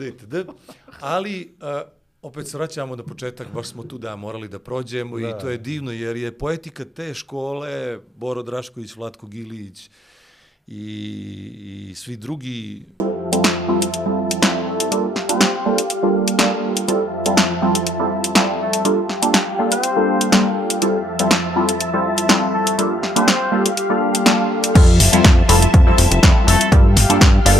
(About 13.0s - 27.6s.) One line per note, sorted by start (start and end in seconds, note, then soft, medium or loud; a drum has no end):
13.00 14.90 F3 medium
13.00 13.10 A4 medium
13.00 14.90 E5 medium
13.00 14.90 A5 medium
13.32 13.46 G3 medium
13.32 13.46 C4 medium
13.32 13.46 E4 medium
13.32 13.46 F4 medium
13.32 13.46 A4 medium
13.32 closed hi-hat medium
13.44 snare loud
13.44 closed hi-hat soft
13.68 13.83 G3 medium
13.68 13.83 C4 medium
13.68 13.83 E4 medium
13.68 13.84 F4 medium
13.68 13.84 A4 medium
13.82 closed hi-hat medium
13.94 closed hi-hat soft
14.06 14.39 G3 medium
14.06 14.39 C4 medium
14.06 14.40 E4 medium
14.06 14.40 F4 medium
14.06 14.40 A4 medium
14.31 closed hi-hat medium
14.42 14.89 G3 medium
14.42 14.89 C4 medium
14.42 14.89 E4 medium
14.42 14.89 F4 medium
14.42 14.89 A4 loud
14.42 snare loud
14.42 closed hi-hat soft
14.67 14.88 A3 medium
14.67 14.88 A4 medium
14.80 closed hi-hat medium
14.91 15.06 G3 medium
14.91 15.06 A#3 medium
14.91 15.06 D4 medium
14.91 15.06 F4 medium
14.91 16.87 G4 medium
14.91 15.07 A4 medium
14.91 16.86 F5 medium
14.91 closed hi-hat soft
15.16 snare soft
15.29 15.43 G3 medium
15.29 15.43 A#3 medium
15.29 15.78 C4 medium
15.29 15.43 D4 medium
15.29 15.43 F4 medium
15.29 15.43 A4 medium
15.29 15.78 C5 medium
15.29 closed hi-hat medium
15.41 snare loud
15.41 closed hi-hat soft
15.65 15.80 G3 medium
15.65 15.80 A#3 medium
15.65 15.80 D4 medium
15.65 15.80 F4 medium
15.65 15.81 A4 medium
15.78 closed hi-hat medium
15.90 closed hi-hat soft
16.02 16.36 G3 medium
16.02 16.36 A#3 medium
16.02 16.36 D4 medium
16.02 16.36 F4 medium
16.02 16.37 A4 medium
16.28 closed hi-hat medium
16.38 16.85 G3 medium
16.38 16.85 A#3 medium
16.38 16.85 D4 medium
16.38 16.86 F4 medium
16.38 16.86 A4 loud
16.38 snare loud
16.38 closed hi-hat soft
16.77 closed hi-hat medium
16.88 18.83 F3 medium
16.88 17.03 G3 medium
16.88 17.03 C4 medium
16.88 17.03 E4 medium
16.88 17.03 F4 medium
16.88 17.03 A4 medium
16.88 18.83 E5 medium
16.88 18.83 A5 medium
16.88 closed hi-hat soft
17.26 17.39 G3 medium
17.26 17.39 C4 medium
17.26 17.40 E4 medium
17.26 17.40 F4 medium
17.26 17.40 A4 medium
17.26 closed hi-hat medium
17.37 snare loud
17.37 closed hi-hat soft
17.62 17.77 G3 medium
17.62 17.77 C4 medium
17.62 17.77 E4 medium
17.62 17.77 F4 medium
17.62 17.77 A4 medium
17.75 closed hi-hat medium
17.87 closed hi-hat soft
17.99 18.33 G3 medium
17.99 18.33 C4 medium
17.99 18.33 E4 medium
17.99 18.33 F4 medium
17.99 18.34 A4 medium
18.24 closed hi-hat medium
18.35 18.82 G3 medium
18.35 18.82 C4 medium
18.35 18.82 E4 medium
18.35 18.82 F4 medium
18.35 18.83 A4 loud
18.35 snare loud
18.35 closed hi-hat soft
18.61 18.82 A3 medium
18.61 18.82 A4 medium
18.73 closed hi-hat medium
18.85 19.00 G3 medium
18.85 19.00 A#3 medium
18.85 19.00 D4 medium
18.85 19.00 F4 medium
18.85 20.80 G4 medium
18.85 19.00 A4 medium
18.85 20.80 F5 medium
18.85 closed hi-hat soft
19.09 snare soft
19.22 19.36 G3 medium
19.22 19.36 A#3 medium
19.22 19.36 D4 medium
19.22 19.36 F4 medium
19.22 19.36 A4 medium
19.22 closed hi-hat medium
19.34 snare loud
19.34 closed hi-hat soft
19.59 19.74 G3 medium
19.59 19.74 A#3 medium
19.59 19.74 D4 medium
19.59 19.74 F4 medium
19.59 19.74 A4 medium
19.71 20.40 C4 medium
19.71 20.40 C5 medium
19.71 closed hi-hat medium
19.83 closed hi-hat soft
19.96 20.30 G3 medium
19.96 20.30 A#3 medium
19.96 20.30 D4 medium
19.96 20.30 F4 medium
19.96 20.30 A4 medium
20.21 closed hi-hat medium
20.32 20.79 G3 medium
20.32 20.79 A#3 medium
20.32 20.79 D4 medium
20.32 20.79 F4 medium
20.32 20.79 A4 loud
20.32 snare loud
20.32 closed hi-hat soft
20.70 closed hi-hat medium
20.82 22.77 F3 medium
20.82 20.97 G3 medium
20.82 20.97 C4 medium
20.82 20.97 E4 medium
20.82 20.97 F4 medium
20.82 20.97 A4 medium
20.82 22.77 E5 medium
20.82 22.77 A5 medium
20.82 closed hi-hat soft
21.19 21.33 G3 medium
21.19 21.33 C4 medium
21.19 21.33 E4 medium
21.19 21.33 F4 medium
21.19 21.33 A4 medium
21.19 closed hi-hat medium
21.31 snare loud
21.31 closed hi-hat soft
21.56 21.70 G3 medium
21.56 21.71 C4 medium
21.56 21.71 E4 medium
21.56 21.71 F4 medium
21.56 21.71 A4 medium
21.69 closed hi-hat medium
21.80 closed hi-hat soft
21.93 22.27 G3 medium
21.93 22.27 C4 medium
21.93 22.27 E4 medium
21.93 22.27 F4 medium
21.93 22.27 A4 medium
22.18 closed hi-hat medium
22.29 22.76 G3 medium
22.29 22.76 C4 medium
22.29 22.76 E4 medium
22.29 22.76 F4 medium
22.29 22.76 A4 loud
22.29 snare loud
22.29 closed hi-hat medium
22.53 22.75 A3 medium
22.53 22.75 A4 medium
22.67 closed hi-hat medium
22.78 22.93 G3 medium
22.78 22.93 A#3 medium
22.78 22.93 D4 medium
22.78 22.93 F4 medium
22.78 24.73 G4 medium
22.78 22.94 A4 medium
22.78 24.73 F5 medium
22.78 closed hi-hat soft
23.03 snare soft
23.16 23.30 G3 medium
23.16 23.30 A#3 medium
23.16 23.65 C4 medium
23.16 23.30 D4 medium
23.16 23.30 F4 medium
23.16 23.30 A4 medium
23.16 23.65 C5 medium
23.16 closed hi-hat medium
23.28 snare loud
23.28 closed hi-hat medium
23.52 23.67 G3 medium
23.52 23.67 A#3 medium
23.52 23.67 D4 medium
23.52 23.67 F4 medium
23.52 23.67 A4 medium
23.66 closed hi-hat medium
23.77 closed hi-hat soft
23.89 24.23 G3 medium
23.89 24.23 A#3 medium
23.89 24.23 D4 medium
23.89 24.23 F4 medium
23.89 24.23 A4 medium
24.15 closed hi-hat medium
24.25 24.72 G3 medium
24.25 24.72 A#3 medium
24.25 24.72 D4 medium
24.25 24.73 F4 medium
24.25 24.73 A4 loud
24.25 snare loud
24.25 closed hi-hat medium
24.64 closed hi-hat medium
24.75 25.01 F2 loud
24.75 26.70 F3 medium
24.75 24.90 G3 medium
24.75 24.90 C4 medium
24.75 24.90 E4 medium
24.75 24.90 F4 medium
24.75 24.90 A4 medium
24.75 26.70 E5 medium
24.75 26.70 A5 loud
24.75 kick loud
24.75 closed hi-hat medium
24.75 crash loud
25.00 25.09 F1 loud
25.00 open hi-hat loud
25.12 25.22 F2 soft
25.12 25.26 G3 medium
25.12 25.26 C4 medium
25.12 25.27 E4 medium
25.12 25.27 F4 medium
25.12 25.27 A4 medium
25.12 closed hi-hat medium
25.24 25.43 F2 loud
25.24 kick loud
25.24 snare loud
25.24 closed hi-hat medium
25.49 25.67 F1 medium
25.49 25.64 G3 medium
25.49 25.64 C4 medium
25.49 25.64 E4 medium
25.49 25.64 F4 medium
25.49 25.64 A4 loud
25.49 open hi-hat loud
25.62 closed hi-hat medium
25.74 25.92 F2 medium
25.74 kick loud
25.74 closed hi-hat medium
25.86 26.20 G3 medium
25.86 26.20 C4 medium
25.86 26.20 E4 medium
25.86 26.20 F4 medium
25.86 26.20 A4 medium
25.98 26.08 F1 medium
25.98 open hi-hat loud
26.11 26.20 F1 medium
26.11 closed hi-hat medium
26.23 26.32 F2 medium
26.23 26.69 G3 loud
26.23 26.69 C4 medium
26.23 26.69 E4 medium
26.23 26.69 F4 medium
26.23 26.69 A4 loud
26.23 kick loud
26.23 snare loud
26.23 closed hi-hat medium
26.47 26.57 F1 loud
26.47 26.69 A3 medium
26.47 26.69 A4 medium
26.47 open hi-hat loud
26.61 closed hi-hat medium
26.72 26.98 G2 loud
26.72 26.87 G3 medium
26.72 26.87 A#3 medium
26.72 26.87 D4 medium
26.72 26.87 F4 medium
26.72 27.59 G4 medium
26.72 26.87 A4 loud
26.72 27.59 F5 medium
26.72 kick loud
26.72 closed hi-hat medium
26.96 27.06 G1 loud
26.96 snare soft
26.96 open hi-hat loud
27.09 27.19 G2 soft
27.09 27.23 G3 medium
27.09 27.23 A#3 medium
27.09 27.23 D4 medium
27.09 27.23 F4 medium
27.09 27.23 A4 medium
27.09 closed hi-hat medium
27.21 27.39 G2 loud
27.21 kick loud
27.21 snare loud
27.21 closed hi-hat medium
27.46 27.59 G1 loud
27.46 27.59 G3 medium
27.46 27.59 A#3 medium
27.46 27.59 D4 medium
27.46 27.59 F4 medium
27.46 27.59 A4 medium
27.46 open hi-hat loud